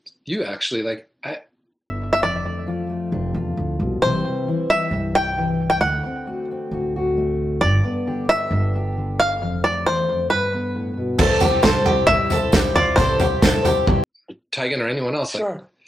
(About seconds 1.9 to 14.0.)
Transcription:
Already playing: upright bass G1, steel-string acoustic guitar G2 D3 B3 D4 E4, five-string banjo E5
2.13 five-string banjo E5
2.22 upright bass F1, steel-string acoustic guitar F2, five-string banjo D5
2.44 steel-string acoustic guitar A3
2.67 steel-string acoustic guitar F3 F4
2.89 steel-string acoustic guitar A3
3.11 upright bass F1, steel-string acoustic guitar C3 D4
3.34 upright bass E2, steel-string acoustic guitar F4
3.57 upright bass D2, steel-string acoustic guitar A2
3.80 upright bass C2, steel-string acoustic guitar B2
4.02 upright bass C2, steel-string acoustic guitar C3 E3 G3 C4 E4, five-string banjo C5
4.26 steel-string acoustic guitar G3
4.48 steel-string acoustic guitar E3 E4
4.70 steel-string acoustic guitar G3, five-string banjo E5
4.91 upright bass C2, steel-string acoustic guitar G2 C4
5.15 steel-string acoustic guitar E4, five-string banjo G5
5.37 steel-string acoustic guitar E3
5.70 five-string banjo G5
5.81 upright bass D2, steel-string acoustic guitar D3, five-string banjo F#5
6.06 steel-string acoustic guitar C4
6.27 steel-string acoustic guitar A3 F#4
6.51 steel-string acoustic guitar C4
6.71 upright bass D2, steel-string acoustic guitar A2 F#4
6.96 steel-string acoustic guitar F#4
7.17 steel-string acoustic guitar A3
7.61 upright bass G1, steel-string acoustic guitar G2, five-string banjo D5
7.84 steel-string acoustic guitar B3
8.07 steel-string acoustic guitar D3 G4
8.29 five-string banjo E5
8.51 upright bass G1, steel-string acoustic guitar G2 D4
8.76 steel-string acoustic guitar G4
8.97 steel-string acoustic guitar D3
9.20 five-string banjo F5
9.39 upright bass F1, steel-string acoustic guitar F2
9.64 steel-string acoustic guitar A3, five-string banjo D5
9.86 steel-string acoustic guitar E2, five-string banjo C5
10.09 steel-string acoustic guitar F2
10.30 steel-string acoustic guitar G2, five-string banjo B4
10.54 steel-string acoustic guitar B3
10.75 steel-string acoustic guitar A2
10.97 steel-string acoustic guitar B2
11.19 upright bass C2, twelve-string acoustic guitar C3 E3 G3 C4 E4 C5, mandolin A4, kick, floor tom, crash, tambourine
11.40 twelve-string acoustic guitar G3 C4 E4 C5, mandolin G4, floor tom, tambourine
11.63 upright bass C2, twelve-string acoustic guitar E4, mandolin A4, five-string banjo C5, kick, snare, floor tom, tambourine
11.85 twelve-string acoustic guitar G3 C4 E4 C5, mandolin G4, floor tom
12.07 upright bass C2, twelve-string acoustic guitar G3 C4 E4 C5, five-string banjo E5, kick, floor tom
12.30 twelve-string acoustic guitar G3 C4 E4 C5, mandolin A4, floor tom, tambourine
12.52 upright bass C2, twelve-string acoustic guitar C3 E3 G3 C4 E4 C5, mandolin G4, kick, snare, floor tom, tambourine
12.76 twelve-string acoustic guitar G3 C4 E4, mandolin F4, five-string banjo D5, floor tom
12.96 upright bass C2, twelve-string acoustic guitar C3 E3 G3 C4 E4 C5, mandolin A4, five-string banjo C5, kick, floor tom, tambourine
13.19 twelve-string acoustic guitar G3 C4 E4 C5, mandolin G4, floor tom, tambourine
13.42 upright bass C2, twelve-string acoustic guitar C3 E3 G3 C4 E4 C5, mandolin A4, kick, snare, floor tom, tambourine
13.63 twelve-string acoustic guitar G3 C4 E4 C5, mandolin G4, floor tom, tambourine
13.86 upright bass C2, twelve-string acoustic guitar G3 C4 E4 C5, kick, floor tom

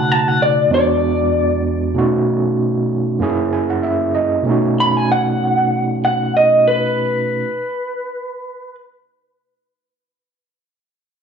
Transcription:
Already playing: tine electric piano B2 C#3 A3 D#4 F#4, clean electric guitar F#5
0.12 clean electric guitar A5
0.28 clean electric guitar F#5
0.42 clean electric guitar D5
0.70 tine electric piano E2 G#3 B3 D4 F#4
0.74 clean electric guitar D5
1.94 tine electric piano B2 A3 C#4 D#4 F#4
3.19 tine electric piano F#2 A#3 C#4 E4 G#4
3.53 tine electric piano G#5
3.70 tine electric piano F#5
3.83 tine electric piano E5
4.15 tine electric piano D#5
4.43 tine electric piano B2 A3 C#4
4.49 tine electric piano D#4 F#4
4.80 clean electric guitar B5
4.97 clean electric guitar G#5
5.12 clean electric guitar F#5
6.05 clean electric guitar F#5
6.37 clean electric guitar D#5
6.68 clean electric guitar B4

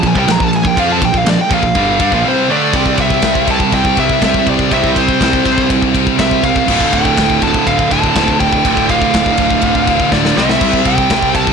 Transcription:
0.03 picked electric bass A#1, distorted electric guitar A#2 F3, lead electric guitar G#5, kick, ride
0.15 picked electric bass C2, distorted electric guitar C3 G3, lead electric guitar G5, kick
0.28 picked electric bass A#1, distorted electric guitar A#2 F3, lead electric guitar A#5, snare, ride
0.40 picked electric bass A#1, distorted electric guitar A#2 F3, lead electric guitar A5, kick
0.53 lead electric guitar G#5, ride
0.65 picked electric bass A#1, distorted electric guitar A#2 F3, lead electric guitar G5, kick
0.77 picked electric bass F2, distorted electric guitar F3 C4 F4, lead electric guitar F5, kick, ride
0.92 lead electric guitar A5
1.02 picked electric bass A#1, distorted electric guitar A#2 F3, lead electric guitar G5, kick, ride
1.14 picked electric bass A#1, distorted electric guitar A#2 F3, lead electric guitar F5, kick
1.26 picked electric bass A#1, distorted electric guitar A#2 F3, lead electric guitar D5, snare, ride
1.40 lead electric guitar G5, muted picked electric bass stroke, muted distorted electric guitar stroke
1.51 picked electric bass A#1, distorted electric guitar A#2 F3, lead electric guitar F5, kick, ride
1.63 picked electric bass A#1, distorted electric guitar A#2 F3, kick
1.75 picked electric bass G1, distorted electric guitar G2 D3 G3, kick, ride
2.00 picked electric bass G2, distorted electric guitar G3 D4, kick, ride
2.12 picked electric bass A#1, distorted electric guitar A#2 F3, kick
2.25 distorted electric guitar C3 G3 C4, lead electric guitar C5
2.49 distorted electric guitar D3 A3 D4, lead electric guitar D5
2.73 picked electric bass C2, distorted electric guitar C3 G3 C4 E4 G4 C5, kick, ride
2.86 kick
2.98 picked electric bass C2, lead electric guitar E5, kick, ride
3.10 kick
3.22 picked electric bass C2, kick, snare, ride
3.35 kick
3.47 distorted electric guitar C3 G3 C4 E4 G4 C5, lead electric guitar A5, kick, ride
3.60 kick
3.72 picked electric bass C2, lead electric guitar G5, kick, ride
3.85 kick
3.95 picked electric bass C2, distorted electric guitar C3 G3 C4, kick, ride
3.99 lead electric guitar E5
4.10 kick
4.21 picked electric bass C2, distorted electric guitar C3 G3 C4 E4 G4 C5, lead electric guitar E5, kick, snare, ride
4.34 kick
4.47 picked electric bass C2, lead electric guitar D5, kick, ride
4.59 kick
4.70 picked electric bass C2, distorted electric guitar C3 G3 C4 E4 G4 C5, lead electric guitar E5, kick, ride
4.84 kick
4.96 lead electric guitar C5, kick, ride
5.09 kick
5.21 picked electric bass C2, kick, snare, ride
5.33 kick
5.45 picked electric bass C2, distorted electric guitar C3 G3 C4 E4 G4 C5, kick, ride
5.58 kick
5.70 picked electric bass C2, kick, ride
5.82 kick
5.93 distorted electric guitar C3 G3 C4, kick, ride
6.07 kick
6.19 picked electric bass C2, distorted electric guitar C3 G3 C4 E4 G4 C5, lead electric guitar E5, kick, snare, ride
6.31 kick
6.43 picked electric bass C2, lead electric guitar F5, kick, ride
6.56 kick
6.68 picked electric bass D1, distorted electric guitar D2 A2 D3 A3, kick, crash
6.72 distorted electric guitar F4
6.81 kick
6.93 picked electric bass D1, lead electric guitar G5, kick, ride
7.05 kick
7.17 picked electric bass D1, kick, snare, ride
7.30 kick
7.42 distorted electric guitar D2 A2 D3 A3 F4, lead electric guitar A5, kick, ride
7.54 kick
7.67 picked electric bass D1, lead electric guitar F5, kick, ride
7.79 kick
7.91 picked electric bass D1, distorted electric guitar D2 A2 D3, lead electric guitar A5, kick, ride
8.04 kick
8.15 picked electric bass D1, distorted electric guitar D2 A2 D3 A3 F4, kick, snare, ride
8.28 kick
8.40 picked electric bass D1, lead electric guitar G5, kick, ride
8.53 kick
8.64 picked electric bass D1, distorted electric guitar D2 A2 D3 A3 F4, kick, ride
8.77 kick
8.89 lead electric guitar F5, kick, ride
9.02 kick
9.14 picked electric bass D1, kick, snare, ride
9.26 kick
9.38 picked electric bass D1, distorted electric guitar D2 A2 D3 A3 F4, kick, ride
9.50 kick
9.62 picked electric bass D1, kick, ride
9.75 kick
9.87 distorted electric guitar A2 D3, kick, ride
9.91 distorted electric guitar D2
10.00 kick
10.11 picked electric bass D1, distorted electric guitar D2 A2 D3 A3 F4, lead electric guitar D5, kick, snare
10.25 snare
10.36 picked electric bass C2, distorted electric guitar C3 G3 C4 E4 G4 C5, lead electric guitar E5, snare
10.49 snare
10.61 picked electric bass C2, kick, crash
10.73 kick
10.85 picked electric bass C2, lead electric guitar G5, kick, ride
10.98 kick
11.09 picked electric bass C2, distorted electric guitar C3 G3 C4 E4 G4 C5, kick, snare, ride
11.22 kick
11.35 lead electric guitar A5, kick, ride
11.47 kick

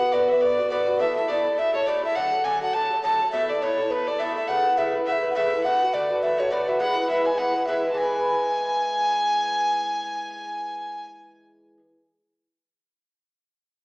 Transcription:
Already playing: fiddle F#5, flute F#5
0.00 bouzouki B3 F#4 B4
0.12 bouzouki D3 B3 F#4 B4, fiddle D5, flute D5
0.28 bouzouki B3 F#4 B4, fiddle E5, flute E5
0.41 bouzouki D3 B3 F#4 B4, fiddle D5, flute D5
0.57 bouzouki B3 F#4 B4
0.70 bouzouki D3 B3 F#4 B4, fiddle D5, flute D5
0.86 bouzouki B3 F#4 B4
0.99 bouzouki B2 A3 E4 A4, fiddle E5, flute E5
1.15 bouzouki A3 E4 A4, fiddle E5
1.28 bouzouki B2 A3 E4 A4, fiddle D5, flute D5
1.44 bouzouki A3 E4 A4
1.57 bouzouki B2 A3 E4 A4, fiddle E5, flute E5
1.73 bouzouki A3 E4 A4, fiddle C#5, flute C#5
1.86 bouzouki B2 A3 E4 A4, fiddle D5, flute D5
2.03 bouzouki A3 E4 A4, fiddle E5, flute E5
2.16 bouzouki D3 F#3 A3 A4, fiddle F#5, flute F#5
2.32 bouzouki F#3 A3 A4
2.44 bouzouki D3 F#3 A3 A4, fiddle G#5, flute G#5
2.61 bouzouki F#3 A3 A4, fiddle F#5, flute F#5
2.74 bouzouki D3 F#3 A3 A4, fiddle A5, flute A5
2.91 bouzouki F#3 A3 A4
3.03 bouzouki D3 F#3 A3 A4, flute A5, fiddle A5
3.20 bouzouki F#3 A3 A4
3.32 bouzouki B2 A3 E4 A4, flute E5, fiddle E5
3.49 bouzouki A3 E4 A4, flute D5, fiddle D5
3.61 bouzouki B2 A3 E4 A4, flute C#5, fiddle C#5
3.78 bouzouki A3 E4 A4
3.90 bouzouki B2 A3 E4 A4, flute B4, fiddle B4
4.07 bouzouki A3 E4 A4, fiddle D5, flute D5
4.19 bouzouki B2 A3 E4 A4, fiddle E5, flute E5
4.35 bouzouki A3 E4 A4, fiddle E5, flute E5
4.48 bouzouki C#3 A3 E4 B4, fiddle F#5, flute F#5
4.65 bouzouki A3 E4 B4
4.77 bouzouki C#3 A3 E4 B4, fiddle E5, flute E5
4.94 bouzouki A3 E4 B4
5.05 bouzouki C#3 A3 E4 B4, fiddle E5, flute F#5
5.12 flute E5
5.23 bouzouki A3 E4 B4
5.30 flute F#5
5.35 bouzouki C#3 A3 E4 B4, fiddle E5, flute E5
5.52 bouzouki A3 E4 B4
5.64 bouzouki D3 A3 F#4 B4, fiddle F#5, flute F#5
5.81 bouzouki A3 F#4 B4
5.93 bouzouki D3 A3 F#4 B4, fiddle D5, flute D5
6.09 bouzouki A3 F#4 B4
6.22 bouzouki D3 A3 F#4 B4, fiddle E5, flute E5
6.38 bouzouki A3 F#4 B4, fiddle C#5, flute C#5
6.51 bouzouki D3 A3 F#4 B4, flute D5, fiddle D5
6.67 bouzouki A3 F#4 B4, fiddle E5, flute E5
6.79 bouzouki E3 G#3 E4 B4, fiddle F#5, flute F#5
6.96 bouzouki G#3 E4 B4
7.09 bouzouki E3 G#3 E4 B4, flute E5, fiddle E5
7.25 bouzouki G#3 E4 B4, flute G#5, fiddle G#5
7.37 bouzouki E3 G#3 E4 B4, flute F#5, fiddle F#5
7.54 bouzouki G#3 E4 B4
7.66 bouzouki E3 G#3 E4 B4, flute E5, fiddle E5
7.83 bouzouki G#3 E4 B4
7.91 bouzouki E3, fiddle A5
7.96 bouzouki G#3 E4, flute G#5, fiddle G#5
8.03 bouzouki B4

